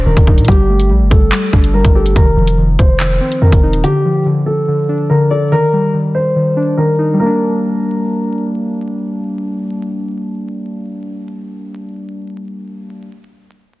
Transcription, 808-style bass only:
0.06 D#1
0.17 D#1
0.38 A#2
0.48 G1
0.90 A#1
1.01 G1
1.11 G1
1.53 G1
1.85 G1
2.16 F1
2.37 F1
2.79 F1
3.42 F2
3.52 F1
3.73 D#1

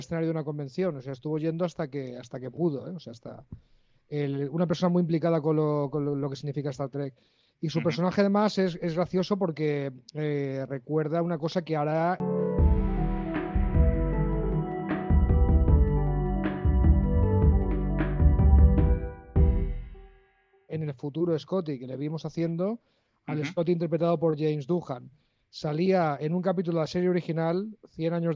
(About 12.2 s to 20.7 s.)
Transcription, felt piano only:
Already playing: D3 F#3 D4
12.20 A3
12.39 D4
12.58 E3
12.78 G3
12.97 E3
13.55 G3
13.74 B3
13.94 E4
14.13 E3
14.32 G3
14.52 E3
15.10 G3
15.29 B3
15.49 E4
15.68 G2
15.87 D3
16.07 G2
16.64 D3
16.84 G3
17.03 B3
17.23 G2
17.42 D3
17.62 G2
18.19 D3
18.39 G3
18.58 B3
18.78 E3 G3 B3 E4
19.36 E3 G3 B3 E4

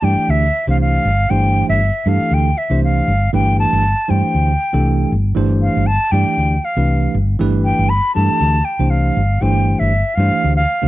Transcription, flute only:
0.04 G5
0.30 E5
0.70 F5
0.81 F5
1.30 G5
1.69 E5
2.08 F5
2.34 G5
2.58 E5
2.84 F5
3.34 G5
3.60 A5
4.10 G5
5.62 F5
5.87 A5
6.12 G5
6.65 F5
7.64 G5
7.89 B5
8.15 A5
8.65 G5
8.90 F5
9.42 G5
9.79 E5
10.15 F5
10.56 F5

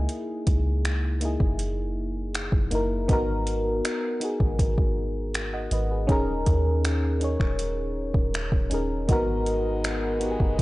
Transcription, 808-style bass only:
0.47 C#2
1.40 F#1
2.52 F#1
2.72 F#1
3.09 G#1
4.40 G#1
5.71 G#1
6.47 D#2
7.40 D#1
8.14 D#1
8.52 D#1
8.71 D#1
9.09 G#1
10.40 F#1

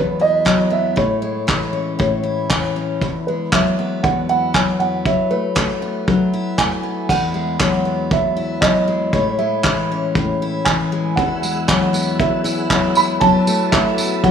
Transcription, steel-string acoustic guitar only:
Already playing: E2 F#3 G#3 B3
0.20 E4
0.45 F#3
0.70 B3
0.96 A2
1.22 G#3
1.47 E3
1.73 C#4
1.99 A2
2.23 E4
2.50 E3
2.76 C#4
3.02 E2
3.28 G#3
3.52 F#3
3.79 B3
4.04 E2
4.29 E4
4.54 F#3
4.80 B3
5.06 F#3
5.31 A3
5.55 A3
5.82 B3
6.08 F#3
6.34 E4
6.58 A3
6.83 B3
7.10 E2 E4
7.34 G#3
7.59 F#3
7.85 B3
8.11 E2
8.37 E4
8.62 F#3
8.88 G#3
9.13 A2 E4
9.39 G#3
9.65 E3
9.92 C#4
10.17 A2
10.42 E4
10.66 E3
10.92 G#3
11.19 E2 E4
11.43 G#3
11.69 F#3
11.93 B3
12.20 E2
12.44 E4
12.71 F#3
12.96 G#3
13.21 F#3 E4
13.47 A3
13.74 A3
13.99 B3
14.24 F#3

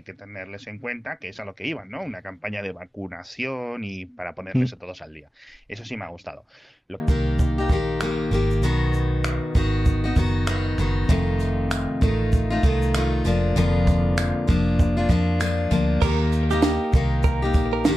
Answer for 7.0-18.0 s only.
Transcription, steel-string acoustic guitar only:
7.08 D#3 A#3 D#4 G4
7.58 A#3 D#4 G4
7.70 D#3 A#3 D#4 G4
8.01 D#3 A#3 D#4 G4
8.31 D#3 A#3 D#4 G4
8.63 B2 D#3 B3 D#4 F#4
9.55 D#3 B3 D#4 F#4
10.04 B3 D#4 F#4
10.17 D#3 B3 D#4 F#4
10.47 D#3 B3 D#4 F#4
10.79 D#3 B3 D#4 F#4
11.09 F2 C3 D#3 A3 D#4 F4
12.01 D#3 A3 D#4 F4
12.50 D#3 A3 D#4 F4
12.64 D#3 A3 D#4 F4
12.94 D#3 A3 D#4 F4
13.25 F3 A#3 D4 F4
13.56 F2 D3 F3 A#3 D4 F4
14.47 F3 A#3 D4 F4
14.97 F3 A#3 D4 F4
15.09 F3 A#3 D4 F4
15.40 F3 A#3 D4 F4
15.71 F3 A#3 D4 F4
16.01 D#3 A#3 D#4 G4
16.50 A#3 D#4 G4
16.94 D#3 A#3 D#4 G4
17.42 A#3 D#4 G4
17.85 D#3 A#3 D#4 G4

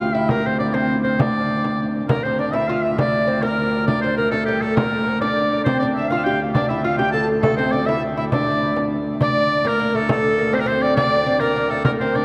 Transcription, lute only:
0.00 F4
0.15 E4
0.31 A#3
0.46 C4
0.60 D4
0.74 C4
1.04 C4
1.19 D4
2.09 A#3
2.25 C4
2.39 D4
2.55 E4
2.69 F4
2.99 D4
3.27 C4
3.42 A#3
3.88 D4
4.04 C4
4.17 A#3
4.33 A3
4.48 G3
4.62 A3
4.77 A#3
5.22 D4
5.67 C4
5.82 D4
6.12 F4
6.26 G4
6.56 D4
6.70 E4
6.84 F4
6.99 G4
7.13 A4
7.43 A3
7.58 C4
7.73 D4
7.88 E4
8.17 E4
8.34 D4
9.22 D4
9.65 A#3
9.80 A#3
9.95 A3
10.09 A3
10.38 A#3
10.53 C4
10.66 C4
10.97 D4
11.26 C4
11.41 A#3
11.56 A#3
11.71 A3
11.85 A#3
12.01 C4
12.15 D4

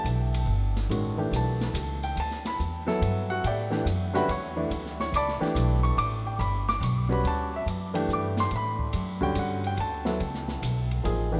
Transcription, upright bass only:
0.04 B1
0.46 G1
0.89 A1
1.31 B1
1.74 C#2
2.16 D2
2.59 E2
3.01 G2
3.44 A2
3.85 F#2
4.28 E2
4.70 D2
5.12 C#2
5.41 muted upright bass stroke
5.55 B1
5.97 A1
6.39 G1
6.81 B1
7.24 D2
7.66 F#2
8.08 G2
8.51 A2
8.93 F#2
9.35 G2
9.78 D2
10.20 C#2
10.62 B1
11.05 A1

